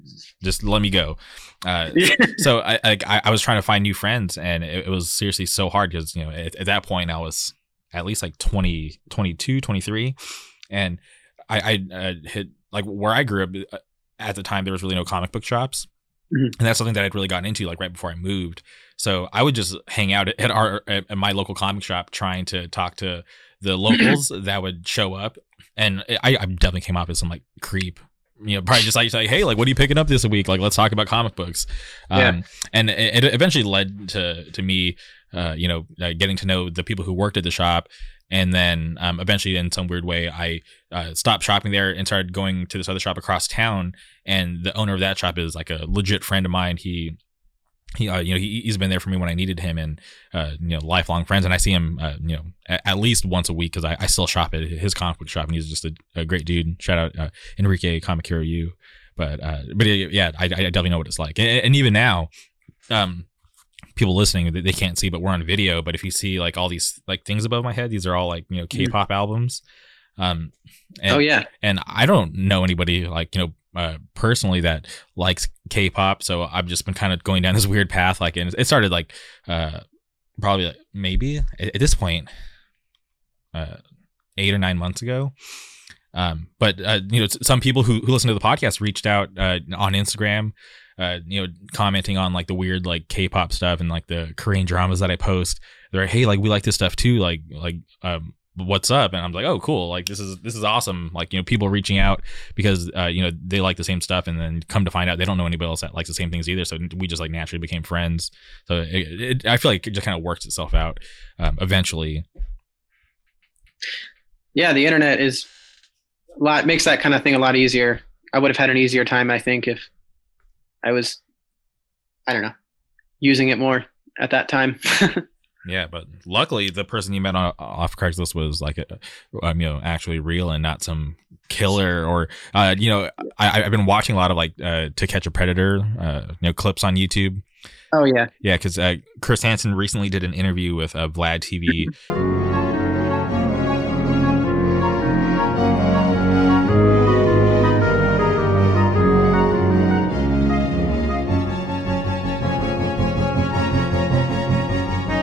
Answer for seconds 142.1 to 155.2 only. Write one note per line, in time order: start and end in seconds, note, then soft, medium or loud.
142.14 142.65 F#1 medium
142.14 142.65 F#2 soft
142.14 143.31 F#2 soft
142.14 144.39 C#3 soft
142.14 143.25 A3 soft
142.14 144.40 C#4 soft
142.14 142.50 F#4 medium
142.14 144.40 F#4 soft
142.33 143.31 F#3 soft
142.33 142.89 C#4 soft
142.33 142.90 A4 soft
142.33 142.90 C#5 soft
142.53 142.72 F4 medium
142.53 143.30 A4 soft
142.53 142.59 C#5 soft
142.53 142.62 A5 soft
142.72 143.22 F#1 soft
142.72 143.22 F#2 medium
142.72 143.11 D#4 medium
142.72 143.31 F#4 soft
142.90 143.28 C#4 soft
142.90 144.04 C#4 soft
142.90 143.28 A4 soft
142.90 143.27 C#5 soft
143.09 143.31 C#3 soft
143.09 143.29 C#4 medium
143.09 143.17 C#5 soft
143.09 143.19 A5 soft
143.28 143.80 F1 soft
143.28 144.42 F2 soft
143.28 143.79 F2 medium
143.28 144.43 G#3 soft
143.28 143.50 A#3 medium
143.28 143.48 C#4 soft
143.28 143.46 C#5 soft
143.28 143.48 C#5 soft
143.47 144.45 G#3 soft
143.47 143.88 G#3 medium
143.47 144.04 C#4 soft
143.47 144.03 C#5 soft
143.47 144.04 C#5 soft
143.66 143.73 C#5 soft
143.66 144.79 C#5 soft
143.66 143.76 G#5 soft
143.86 144.36 F1 medium
143.86 144.36 F2 medium
143.86 144.46 C#4 medium
143.86 144.45 G#4 soft
144.04 145.17 C#4 soft
144.04 144.43 C#4 soft
144.04 144.42 C#5 soft
144.23 145.36 F3 soft
144.23 144.30 C#5 soft
144.23 144.33 G#5 soft
144.43 144.93 F1 medium
144.43 145.58 F2 soft
144.43 144.93 F2 medium
144.43 146.65 C#3 soft
144.43 146.69 A#3 soft
144.43 146.65 C#4 soft
144.43 145.56 F4 soft
144.43 144.81 F4 medium
144.62 145.73 A#3 soft
144.62 145.18 C#4 soft
144.62 145.18 A#4 soft
144.62 145.17 C#5 soft
144.81 145.00 F4 medium
144.81 144.87 C#5 soft
144.81 145.92 C#5 soft
144.81 144.90 A#5 soft
144.99 145.50 F1 medium
144.99 145.50 F2 medium
144.99 145.40 D#4 medium
144.99 146.11 A#4 soft
145.18 146.70 C#4 soft
145.18 145.56 C#4 soft
145.18 145.54 A#4 soft
145.18 145.56 C#5 soft
145.37 145.57 F3 soft
145.37 145.59 C#4 medium
145.37 145.44 C#5 soft
145.37 145.46 A#5 medium
145.55 146.06 F#1 medium
145.55 146.70 F#2 medium
145.55 146.06 F#2 medium
145.55 145.76 A#3 medium
145.55 145.75 C#4 soft
145.55 146.67 F#4 soft
145.55 145.73 A#4 soft
145.55 145.73 F#5 soft
145.74 146.13 G#3 medium
145.74 146.70 A#3 soft
145.74 146.31 C#4 soft
145.74 146.30 A#4 soft
145.74 146.29 F#5 soft
145.93 146.70 C#5 soft
145.93 146.00 C#5 medium
145.93 146.03 A#5 medium
146.12 146.62 F#1 medium
146.12 146.63 F#2 medium
146.12 146.70 C#4 medium
146.12 146.70 A#4 soft
146.30 146.68 C#4 soft
146.30 146.70 F#4 soft
146.30 146.68 A#4 soft
146.30 146.67 F#5 medium
146.49 146.70 C#3 soft
146.49 146.56 C#5 soft
146.49 146.59 A#5 medium
146.68 147.19 G#1 medium
146.68 147.83 G#2 medium
146.68 147.19 G#2 medium
146.68 147.22 G#2 medium
146.68 148.79 D#3 medium
146.68 147.79 G#3 medium
146.68 147.82 B3 medium
146.68 147.82 D#4 medium
146.68 147.06 G#4 medium
146.87 147.42 B3 soft
146.87 147.43 B3 soft
146.87 147.42 B4 medium
146.87 147.42 D#5 medium
147.05 147.25 F#4 medium
147.05 147.82 B4 soft
147.05 147.13 D#5 medium
147.05 147.16 B5 medium
147.25 147.75 G#1 medium
147.25 147.75 G#2 medium
147.25 148.55 D#4 soft
147.25 147.62 F4 medium
147.43 147.83 B3 soft
147.43 147.81 B3 medium
147.43 147.80 B4 soft
147.43 147.80 D#5 medium
147.62 147.83 D#3 soft
147.62 147.81 D#4 medium
147.62 147.70 D#5 medium
147.62 147.72 B5 medium
147.80 148.31 G1 medium
147.80 148.96 G2 medium
147.80 148.31 G2 medium
147.80 148.00 G3 medium
147.80 148.79 G3 medium
147.80 148.78 A#3 medium
147.80 148.78 G4 medium
147.80 147.99 A#4 medium
147.80 148.18 A#4 medium
147.80 147.98 D#5 medium
147.99 148.55 G3 soft
147.99 149.12 A#3 soft
147.99 148.56 A#4 soft
147.99 148.55 D#5 medium
148.18 148.96 G4 soft
148.18 148.39 G#4 medium
148.18 148.26 D#5 medium
148.18 148.28 A#5 medium
148.37 148.89 G1 medium
148.37 148.88 G2 medium
148.37 148.76 G4 medium
148.37 149.50 A#4 soft
148.56 148.94 G3 soft
148.56 148.96 D#4 soft
148.56 148.95 A#4 soft
148.56 148.94 D#5 medium
148.75 148.96 G3 soft
148.75 148.94 F4 medium
148.75 148.83 D#5 medium
148.75 148.85 A#5 medium
148.94 149.46 F#1 medium
148.94 150.12 F#2 medium
148.94 149.45 F#2 medium
148.94 150.07 F#3 medium
148.94 150.07 G#3 medium
148.94 149.68 A#3 medium
148.94 150.07 F#4 medium
148.94 149.35 G#4 medium
149.13 149.70 G#3 soft
149.13 150.12 A#3 soft
149.13 149.70 A#4 soft
149.13 149.70 F#5 soft
149.32 149.52 F#4 medium
149.32 150.48 G#4 soft
149.32 149.40 F#5 soft
149.32 149.42 A#5 medium
149.51 150.04 F#1 medium
149.51 150.04 F#2 medium
149.51 149.73 F4 medium
149.51 150.12 A#4 soft
149.71 150.10 B2 soft
149.71 150.08 G#3 soft
149.71 150.10 D#4 medium
149.71 150.12 F#4 soft
149.71 150.10 A#4 soft
149.71 150.10 F#5 soft
149.90 150.09 C#3 soft
149.90 149.98 F#5 soft
149.90 150.00 A#5 soft
150.10 150.62 C#2 soft
150.10 151.29 C#3 soft
150.10 151.09 D#3 soft
150.10 150.28 G#3 soft
150.10 151.07 G#3 soft
150.10 151.06 C#4 soft
150.10 150.68 C#4 medium
150.10 151.08 F4 soft
150.10 150.29 D#5 soft
150.10 150.29 F5 soft
150.29 150.87 G#3 soft
150.29 151.29 D#4 soft
150.29 150.88 D#5 soft
150.29 150.87 F5 soft
150.49 151.29 G#4 soft
150.49 150.57 D#5 soft
150.49 150.58 F5 soft
150.68 151.22 C#2 soft
150.68 150.87 F2 soft
150.68 151.29 D#5 soft
150.88 151.08 D#2 soft
150.88 151.27 G#3 soft
150.88 151.29 F4 soft
150.88 151.28 D#5 soft
150.88 151.27 F5 soft
151.08 151.28 C#2 soft
151.08 151.29 G#3 soft
151.08 151.16 D#5 soft
151.08 151.18 F5 soft
151.27 151.36 F#1 soft
151.27 152.43 F#2 soft
151.27 151.36 F#2 soft
151.27 151.46 C#4 soft
151.27 151.46 C#5 soft
151.27 151.47 A5 soft
151.46 151.55 F#1 soft
151.46 151.55 F#2 soft
151.46 151.65 C#4 soft
151.46 152.03 F#4 soft
151.46 151.64 C#5 soft
151.46 151.66 A5 soft
151.66 151.75 F#1 soft
151.66 151.74 F#2 soft
151.66 152.22 C#4 soft
151.66 151.84 C#4 soft
151.66 151.83 C#5 soft
151.66 151.85 A5 soft
151.84 151.94 F#1 soft
151.84 151.93 F#2 soft
151.84 152.43 C#3 soft
151.84 152.03 C#4 soft
151.84 152.02 C#5 soft
151.84 152.04 A5 soft
152.04 152.12 F#1 soft
152.04 152.12 F#2 soft
152.04 152.22 C#4 soft
152.04 152.44 F#4 soft
152.04 152.22 C#5 soft
152.04 152.23 A5 soft
152.23 152.31 F#1 soft
152.23 152.31 F#2 soft
152.23 152.40 C#4 soft
152.23 152.78 C#4 soft
152.23 152.40 C#5 soft
152.23 152.42 A5 soft
152.41 152.50 F1 soft
152.41 153.53 F2 soft
152.41 152.50 F2 medium
152.41 152.59 C#4 soft
152.41 152.59 C#5 soft
152.41 152.60 G#5 soft
152.60 152.68 F1 soft
152.60 152.69 F2 soft
152.60 152.78 C#4 soft
152.60 153.16 G#4 soft
152.60 152.77 C#5 soft
152.60 152.78 G#5 soft
152.78 152.86 F1 soft
152.78 152.87 F2 soft
152.78 153.35 C#4 soft
152.78 152.97 C#4 soft
152.78 152.96 C#5 soft
152.78 152.96 G#5 soft
152.97 153.05 F1 soft
152.97 153.06 F2 medium
152.97 154.10 F3 soft
152.97 153.16 C#4 soft
152.97 153.15 C#5 soft
152.97 153.14 G#5 soft
153.15 153.25 F1 soft
153.15 153.25 F2 soft
153.15 153.35 C#4 soft
153.15 153.56 G#4 soft
153.15 153.34 C#5 soft
153.15 153.33 G#5 soft
153.34 153.43 F1 soft
153.34 153.44 F2 soft
153.34 153.91 C#4 soft
153.34 153.54 C#4 soft
153.34 153.52 C#5 soft
153.34 153.54 G#5 soft
153.53 153.62 F1 medium
153.53 154.70 F2 medium
153.53 153.63 F2 medium
153.53 153.72 C#4 medium
153.53 153.72 C#5 soft
153.53 153.71 A#5 medium
153.72 153.81 F1 soft
153.72 153.82 F2 soft
153.72 153.92 C#4 soft
153.72 153.90 C#5 soft
153.72 153.90 A#5 soft
153.91 154.00 F1 medium
153.91 154.00 F2 medium
153.91 154.49 C#4 soft
153.91 154.11 C#4 soft
153.91 154.10 C#5 soft
153.91 154.09 A#5 soft
154.11 154.19 F1 soft
154.11 154.19 F2 medium
154.11 154.71 F3 soft
154.11 154.29 C#4 soft
154.11 154.29 C#5 soft
154.11 154.28 A#5 soft
154.29 154.38 F1 medium
154.29 154.38 F2 soft
154.29 154.49 C#4 soft
154.29 154.48 C#5 soft
154.29 154.48 A#5 soft
154.49 154.58 F1 soft
154.49 154.57 F2 soft
154.49 155.07 C#4 soft
154.49 154.68 C#4 soft
154.49 154.68 C#5 soft
154.49 154.68 A#5 soft
154.69 154.78 F#1 soft
154.69 155.22 F#2 soft
154.69 154.77 F#2 soft
154.69 154.86 C#4 soft
154.69 154.87 C#5 soft
154.69 154.87 A#5 soft
154.88 154.97 F#1 soft
154.88 154.97 F#2 soft
154.88 155.06 C#4 soft
154.88 155.07 C#5 soft
154.88 155.06 A#5 soft
155.07 155.16 F#1 soft
155.07 155.16 F#2 soft
155.07 155.22 C#4 soft
155.07 155.22 D#4 soft
155.07 155.22 D#4 medium
155.07 155.22 C#5 soft
155.07 155.22 D#5 soft
155.07 155.22 A#5 soft